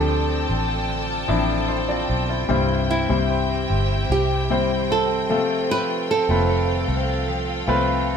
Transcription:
0.00 0.45 D2 medium
0.00 0.45 A2 soft
0.00 0.87 D3 medium
0.00 1.28 F3 medium
0.00 0.28 C4 soft
0.00 1.28 C4 medium
0.00 1.29 D4 medium
0.00 0.67 F4 soft
0.00 1.22 G4 medium
0.00 0.45 A4 medium
0.00 2.46 A4 medium
0.00 2.51 A4 medium
0.00 2.46 D5 medium
0.00 8.16 G5 medium
0.00 2.46 A5 medium
0.09 0.48 C5 medium
0.28 1.27 C4 soft
0.48 1.25 A1 medium
0.48 1.68 C5 soft
0.69 1.07 F4 soft
0.89 2.58 D3 medium
1.09 1.47 F4 soft
1.28 2.05 A1 medium
1.28 2.43 F3 medium
1.28 1.88 C4 soft
1.28 2.43 C4 medium
1.28 2.44 D4 medium
1.28 1.68 E4 medium
1.48 2.28 F4 soft
1.68 1.88 E4 soft
1.68 2.08 C5 soft
1.68 1.88 C5 medium
1.88 2.90 C4 soft
1.88 2.27 F4 soft
1.88 2.27 D5 medium
2.09 2.47 B1 medium
2.09 3.30 C5 soft
2.29 2.48 E4 soft
2.29 2.57 F4 soft
2.29 2.48 C5 soft
2.49 3.06 C2 medium
2.49 3.66 G2 medium
2.49 4.09 C3 medium
2.49 3.06 G3 medium
2.49 3.06 C4 medium
2.49 8.16 C4 soft
2.49 3.07 E4 medium
2.49 5.28 G4 medium
2.49 3.07 C5 medium
2.49 5.27 E5 medium
2.69 3.09 E4 soft
2.90 3.49 C4 soft
2.90 3.66 E4 medium
3.09 3.66 C2 medium
3.09 4.43 G3 soft
3.09 4.43 C4 soft
3.09 4.43 E4 medium
3.09 3.89 E4 soft
3.09 4.43 C5 medium
3.30 3.69 C5 medium
3.50 4.49 C4 soft
3.70 4.07 G1 medium
3.70 4.89 C5 soft
3.90 4.29 E4 soft
4.10 5.30 C2 medium
4.10 5.38 C3 medium
4.10 4.91 G4 medium
4.30 4.69 E4 soft
4.50 5.30 G3 medium
4.50 5.09 C4 soft
4.50 5.29 C4 medium
4.50 5.30 E4 medium
4.50 5.31 C5 medium
4.70 5.38 E4 soft
4.90 5.71 A4 medium
4.90 6.49 C5 medium
5.09 6.09 C4 soft
5.29 6.25 F1 medium
5.29 6.45 C3 soft
5.29 5.68 F3 medium
5.29 6.24 A3 medium
5.29 6.24 C4 medium
5.29 6.24 F4 medium
5.29 8.16 A4 medium
5.29 6.24 A4 medium
5.29 8.16 F5 medium
5.49 5.88 F4 soft
5.69 7.27 F3 medium
5.69 6.08 B4 medium
5.89 6.28 F4 soft
6.10 6.68 C4 soft
6.10 6.86 A4 medium
6.29 6.85 F1 medium
6.29 7.61 A3 medium
6.29 7.61 C4 medium
6.29 7.07 F4 soft
6.29 7.62 F4 medium
6.29 7.62 B4 medium
6.50 6.87 A4 medium
6.69 7.68 C4 soft
6.88 7.64 C2 medium
6.88 8.06 A4 medium
7.08 7.47 F4 soft
7.28 8.16 F3 medium
7.48 7.86 F4 soft
7.67 8.16 C2 medium
7.67 8.16 A3 medium
7.67 8.16 C4 medium
7.67 8.16 C4 soft
7.67 8.16 F4 medium
7.67 8.16 B4 medium
7.88 8.16 F4 soft
8.07 8.16 A4 medium

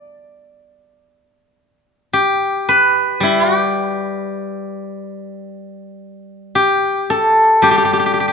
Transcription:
0.00 0.77 D5 medium
0.00 0.11 E5 medium
2.13 3.23 G4 medium
2.69 4.73 B4 medium
3.20 6.54 G3 soft
3.20 3.56 E4 medium
3.56 5.59 G4 medium
6.55 7.63 G4 medium
7.10 8.33 A4 medium
7.62 8.33 G3 soft
7.62 7.71 G4 medium
7.71 7.77 G4 soft
7.78 7.84 G4 soft
7.85 7.93 G4 soft
7.93 7.99 G4 soft
7.99 8.06 G4 soft
8.06 8.13 G4 soft
8.14 8.20 G4 soft
8.20 8.28 G4 soft
8.28 8.33 G4 soft

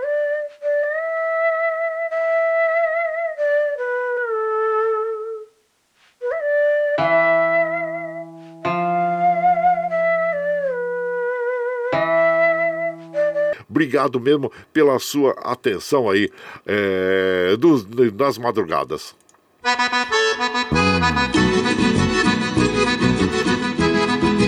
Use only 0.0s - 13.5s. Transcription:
0.03 0.39 D5 medium
0.63 0.85 D5 medium
0.84 2.09 E5 medium
2.11 3.32 E5 medium
3.37 3.74 D5 medium
3.78 4.19 B4 medium
4.17 5.38 A4 medium
6.22 6.33 B4 medium
6.32 6.42 E5 medium
6.41 6.99 D5 medium
6.98 9.50 E3 medium
6.98 7.05 F5 medium
7.04 8.19 E5 medium
8.64 11.14 F3 soft
8.64 9.88 F5 medium
9.90 10.34 E5 medium
10.33 10.73 D5 medium
10.72 11.95 B4 medium
11.92 13.53 E3 soft
11.92 12.87 E5 medium
13.15 13.32 D5 medium
13.34 13.53 D5 medium

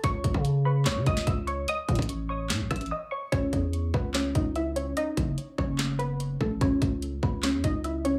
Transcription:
0.04 0.23 C#2 loud
0.04 0.43 C#5 medium
0.04 0.43 C#6 loud
0.04 kick loud
0.04 closed hi-hat medium
0.24 0.34 C#2 loud
0.24 kick medium
0.24 closed hi-hat medium
0.34 0.87 C#3 loud
0.34 kick medium
0.45 closed hi-hat medium
0.65 0.85 B4 medium
0.65 0.84 B5 medium
0.85 0.98 B1 loud
0.85 1.05 C#5 medium
0.85 1.05 C#6 medium
0.85 snare loud
0.85 clap medium
0.85 closed hi-hat medium
0.96 1.06 C#3 loud
1.06 1.26 C#2 loud
1.06 1.26 D#5 medium
1.06 1.26 D#6 medium
1.06 kick loud
1.06 closed hi-hat medium
1.17 snare medium
1.27 1.66 C#2 loud
1.27 1.46 E5 medium
1.27 1.46 E6 medium
1.27 kick medium
1.27 closed hi-hat medium
1.47 1.67 C#5 medium
1.47 1.66 C#6 medium
1.47 closed hi-hat medium
1.68 2.07 D#5 medium
1.68 2.07 D#6 loud
1.68 closed hi-hat medium
1.89 1.98 A2 loud
1.89 kick medium
1.89 closed hi-hat soft
1.95 2.52 A1 loud
1.95 kick medium
1.95 closed hi-hat medium
2.02 closed hi-hat medium
2.09 closed hi-hat medium
2.29 2.49 C#5 medium
2.29 2.48 C#6 medium
2.50 2.62 A2 loud
2.50 snare loud
2.50 clap medium
2.50 closed hi-hat medium
2.60 2.70 A1 loud
2.71 2.91 A1 loud
2.71 2.90 E5 medium
2.71 2.90 E6 medium
2.71 kick loud
2.71 cross-stick medium
2.71 closed hi-hat medium
2.76 closed hi-hat medium
2.81 closed hi-hat medium
2.86 closed hi-hat soft
2.91 3.11 D#5 medium
2.91 3.10 D#6 medium
3.11 3.31 C#5 medium
3.11 3.30 C#6 medium
3.32 3.52 C#2 loud
3.32 3.71 C#4 medium
3.32 3.71 C#5 loud
3.32 kick loud
3.32 closed hi-hat medium
3.53 3.92 E2 loud
3.53 kick medium
3.53 closed hi-hat medium
3.73 closed hi-hat medium
3.94 4.33 C#2 loud
3.94 4.13 B3 medium
3.94 4.13 B4 medium
3.94 kick loud
4.14 4.34 C#4 medium
4.14 4.33 C#5 medium
4.14 snare loud
4.14 clap medium
4.14 closed hi-hat loud
4.35 4.94 C#2 loud
4.35 4.55 D#4 medium
4.35 4.54 D#5 medium
4.35 kick medium
4.35 closed hi-hat medium
4.56 4.75 E4 medium
4.56 4.75 E5 medium
4.56 closed hi-hat medium
4.76 4.95 C#4 medium
4.76 4.95 C#5 medium
4.76 closed hi-hat medium
4.97 5.36 D#4 medium
4.97 5.35 D#5 loud
4.97 closed hi-hat medium
5.17 5.37 F#1 loud
5.17 kick loud
5.17 closed hi-hat medium
5.38 closed hi-hat medium
5.58 6.37 F#1 loud
5.58 5.78 C#4 medium
5.58 5.77 C#5 medium
5.58 kick loud
5.79 snare loud
5.79 clap medium
5.79 closed hi-hat medium
5.99 6.38 B3 medium
5.99 6.38 B4 medium
5.99 closed hi-hat medium
6.20 closed hi-hat medium
6.41 6.60 A1 loud
6.41 6.60 A3 medium
6.41 6.60 A4 medium
6.41 kick medium
6.61 6.81 C#2 loud
6.61 7.01 C#4 medium
6.61 7.00 C#5 loud
6.61 kick loud
6.61 closed hi-hat medium
6.82 7.21 C#2 loud
6.82 kick medium
6.82 closed hi-hat medium
7.02 closed hi-hat medium
7.23 7.55 C#2 loud
7.23 7.42 B3 medium
7.23 7.42 B4 medium
7.23 kick loud
7.43 7.63 C#4 medium
7.43 7.62 C#5 medium
7.43 snare loud
7.43 clap medium
7.43 closed hi-hat loud
7.54 7.63 E2 loud
7.64 8.19 C#2 loud
7.64 7.84 D#4 medium
7.64 7.83 D#5 medium
7.64 kick medium
7.64 closed hi-hat medium
7.84 8.04 E4 medium
7.84 8.03 E5 medium
7.84 closed hi-hat medium
8.05 8.19 C#4 medium
8.05 8.19 C#5 medium
8.05 closed hi-hat medium

